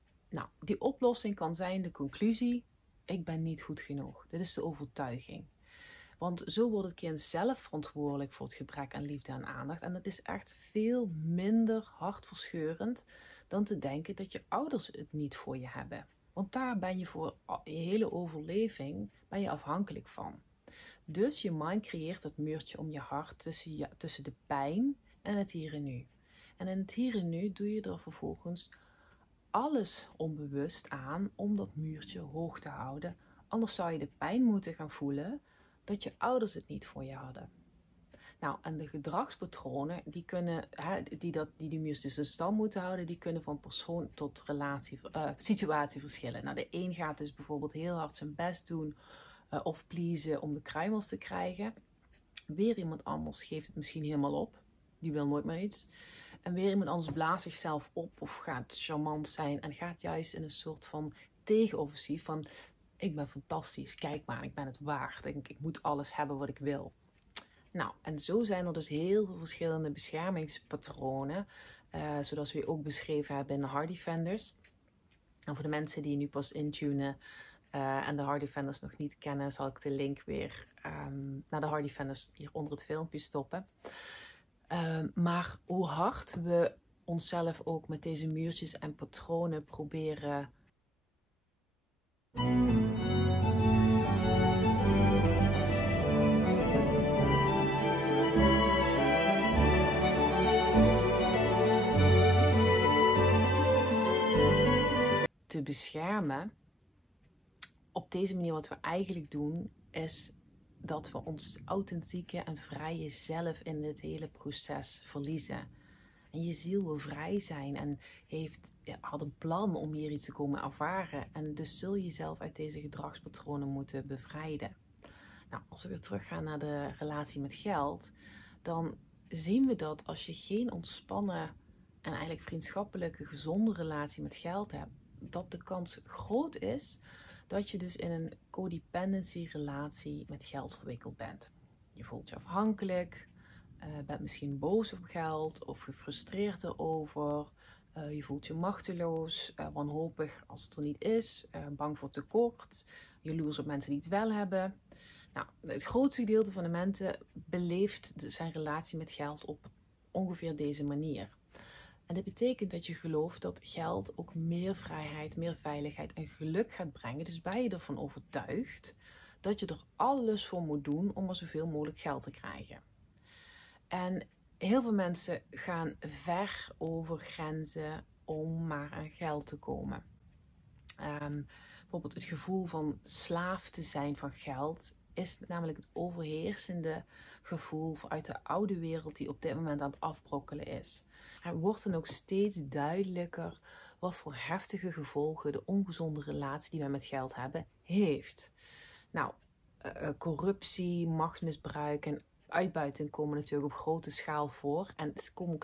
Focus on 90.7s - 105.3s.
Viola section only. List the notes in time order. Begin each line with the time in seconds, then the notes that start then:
92.37 B3
92.68 A3
92.98 F#3
93.42 A3
93.57 A3
94.03 G3
94.18 F#3
94.63 A3
94.79 G3
95.23 E3
95.38 G3
95.53 F#3
95.68 E3
95.98 D3
96.43 F#3
96.59 E3
96.74 C#3
96.90 D3
97.19 C#3 E4
97.33 E3
97.48 G3
97.63 A3
97.78 G3
97.92 E3
98.08 C#3
98.23 E3
98.37 G3
98.52 A3
98.67 G3
98.82 E3
98.96 C#3
99.11 E3
99.26 G3
99.41 A3
99.56 D3 F#4
99.71 F#3
99.86 A3
100.00 F#3
100.16 D3
100.30 F#3
100.45 A3
100.60 F#3
100.74 D3
100.90 F#3
101.05 A3
101.20 F#3
101.34 D3
101.50 F#3
101.65 A3
101.80 F#3
101.94 D3 A4
102.10 F#3
102.24 A3
102.40 D4
102.55 A3
102.72 F#3
102.86 D3
103.01 F#3
103.15 F#3 C5
103.31 A3
103.45 C4
103.60 D4
103.76 C4
103.90 A3
104.05 F#3
104.21 A3
104.35 D3 B4
104.49 G3
104.66 B3
104.80 D4
104.96 B3
105.11 G3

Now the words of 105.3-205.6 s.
te beschermen, op deze manier wat we eigenlijk doen, is dat we ons authentieke en vrije zelf in dit hele proces verliezen. En je ziel wil vrij zijn en heeft, had een plan om hier iets te komen ervaren. En dus zul je jezelf uit deze gedragspatronen moeten bevrijden. Nou, als we weer teruggaan naar de relatie met geld, dan zien we dat als je geen ontspannen en eigenlijk vriendschappelijke, gezonde relatie met geld hebt, dat de kans groot is dat je dus in een codependency relatie met geld verwikkeld bent. Je voelt je afhankelijk, uh, bent misschien boos op geld of gefrustreerd erover. Uh, je voelt je machteloos, uh, wanhopig als het er niet is, bang voor tekort, jaloers op mensen die het wel hebben. Nou, het grootste gedeelte van de mensen beleeft zijn relatie met geld op ongeveer deze manier. En dit betekent dat je gelooft dat geld ook meer vrijheid, meer veiligheid en geluk gaat brengen. Dus ben je ervan overtuigd dat je er alles voor moet doen om er zoveel mogelijk geld te krijgen. En heel veel mensen gaan ver over grenzen om maar aan geld te komen. Um, bijvoorbeeld het gevoel van slaaf te zijn van geld is namelijk het overheersende gevoel uit de oude wereld die op dit moment aan het afbrokkelen is. Er wordt dan ook steeds duidelijker wat voor heftige gevolgen de ongezonde relatie die wij met geld hebben heeft. Nou, uh, corruptie, machtsmisbruik en uitbuiting komen natuurlijk op grote schaal voor en ze komen ook